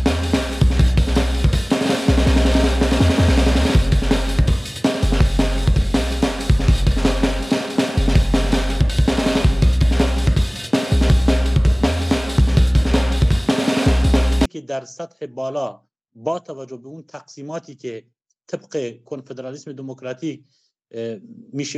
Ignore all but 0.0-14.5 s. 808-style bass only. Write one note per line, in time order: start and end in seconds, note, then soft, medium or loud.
0.06 0.35 E2 medium
0.34 0.60 B1 medium
0.61 0.78 B1 loud
0.79 1.52 B1 loud
2.08 2.25 B1 loud
2.27 2.99 B1 loud
3.00 3.09 E2 loud
3.19 3.27 E2 loud
3.28 3.57 B1 loud
3.56 3.64 D2 loud
3.75 4.47 F#1 loud
5.03 5.20 F#1 medium
5.21 5.96 F#1 loud
5.95 6.25 B1 loud
6.23 6.49 F#1 medium
6.50 6.66 F#1 medium
6.68 7.41 F#1 loud
7.97 8.14 F#1 loud
8.15 8.91 F#1 loud
8.89 9.19 B1 loud
9.17 9.43 F#1 medium
9.45 9.61 F#1 medium
9.62 10.35 B1 loud
10.92 11.08 B1 loud
11.10 11.85 B1 loud
11.84 12.13 E2 loud
12.12 12.38 B1 medium
12.38 12.55 B1 medium
12.57 13.29 B1 loud
13.86 14.03 B1 loud
14.05 14.46 B1 loud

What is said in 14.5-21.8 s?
که در سطح بالا با توجه به اون تقسیماتی که طبق کنفدرالیسم دموکراتیک میشه